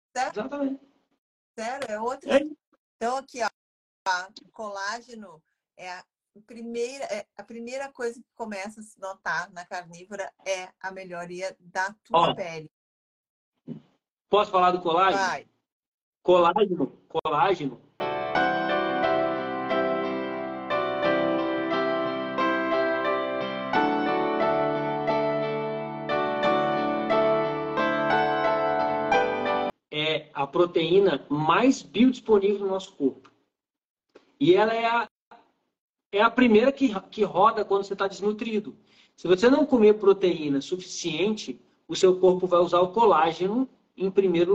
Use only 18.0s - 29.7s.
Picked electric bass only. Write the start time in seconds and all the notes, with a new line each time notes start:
18.02 B1
18.36 C2
18.89 C2
19.37 C2
20.71 B1
21.05 C2
21.57 C2
22.05 C2
23.41 C2
23.75 D2
24.27 D2
24.76 D2
26.11 C2
26.44 D2
26.97 D2
27.45 D2
28.80 F#1
29.14 G1
29.66 G1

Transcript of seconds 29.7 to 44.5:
é a proteína mais biodisponível no nosso corpo. E ela é a, é a primeira que, que roda quando você está desnutrido. Se você não comer proteína suficiente, o seu corpo vai usar o colágeno em primeiro